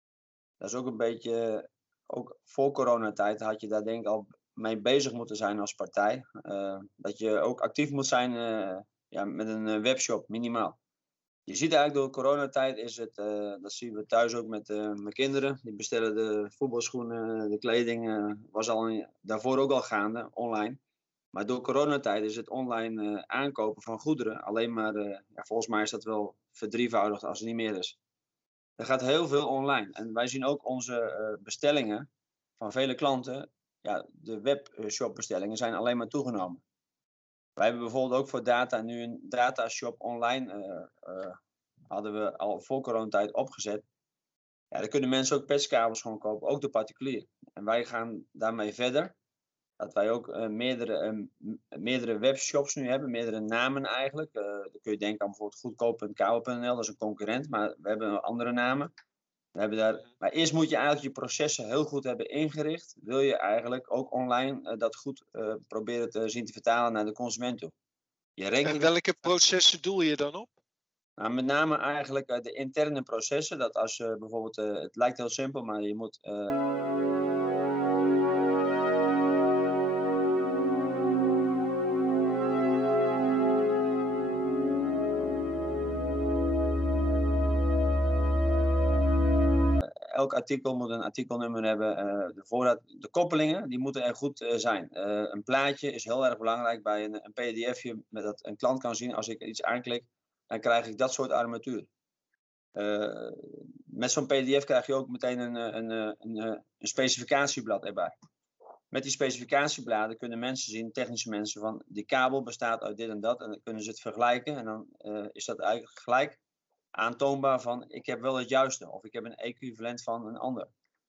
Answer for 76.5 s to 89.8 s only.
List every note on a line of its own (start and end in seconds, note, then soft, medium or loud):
76.50 78.05 G#4 medium
76.57 80.32 C#4 medium
76.67 85.27 F#4 medium
77.31 80.30 A#4 medium
78.25 80.31 D#5 medium
80.30 84.06 C4 medium
81.96 86.76 G#4 medium
81.96 84.06 E5 medium
84.07 89.81 C#2 medium
84.07 89.81 C#4 medium
84.37 89.81 D#5 medium
84.54 89.81 E4 medium
85.45 89.81 B4 medium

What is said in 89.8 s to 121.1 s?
elk artikel moet een artikelnummer hebben. de, voorraad, de koppelingen, die moeten er goed zijn. een plaatje is heel erg belangrijk bij een, een pdfje, met dat een klant kan zien als ik iets aanklik, dan krijg ik dat soort armatuur. Uh, met zo'n PDF krijg je ook meteen een, eh, een, eh, een, een, specificatieblad erbij. Met die specificatiebladen kunnen mensen zien, technische mensen, van die kabel bestaat uit dit en dat. En dan kunnen ze het vergelijken. En dan is dat eigenlijk gelijk aantoonbaar van ik heb wel het juiste. Of ik heb een equivalent van een ander.